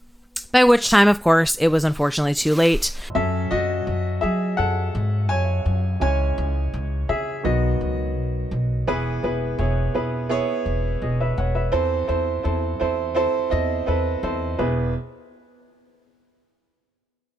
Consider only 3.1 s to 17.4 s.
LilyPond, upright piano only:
<<
  \new Staff \with { instrumentName = "Upright piano" } { \time 4/4 \key e \major \tempo 4 = 84 << { <a' e''>8 <fis' dis''>4 <gis' e''>8 <a' fis''>4 <cis'' gis''>4 | <cis'' gis''>4. <gis' e''>8 <fis' dis''>4. r8 | r2. <gis' dis''>16 <b' e''>16 <cis'' fis''>16 <b' e''>16~ | <b' e''>16 r2. r8. |
r1 | } \\ { r1 | r1 | <b e' gis' b'>8 <b e' gis' b'>8 <b e' gis' cis''>8 <b e' gis' b'>8 <b e' gis' cis''>8 r4. | <c' e' a' c''>8 <c' e' a' c''>8 <c' e' a' c''>8 <c' e' a' c''>8 <c' e' a' c''>8 <c' e' a' dis''>8 <c' e' a' b'>8 <c' e' a' c''>8 |
<b e' gis' b'>8 r2. r8 | } >> }
  \new Staff \with { instrumentName = "Upright piano" } { \clef bass \time 4/4 \key e \major <fis cis'>1 | <e gis cis'>4. r8 <dis fis b>8 r4. | e4. r2 r8 | e4. r2 r8 |
e,8 r2. r8 | }
>>